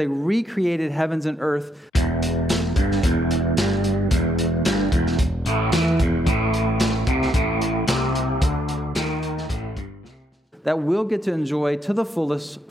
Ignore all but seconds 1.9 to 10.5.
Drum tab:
HH |x-x-x-x-x-x-x-x-|x-x-x-x-x-x-x-x-|x-x-x-x-x-x-x-x-|x-x-x-x-x-x-----|
SD |----o--o----o---|----o--o----o---|----o--o----o---|----o--o----o-oo|
BD |o-----o-o-------|o-----o-o-----o-|o-----o-o-------|o-------o-o-----|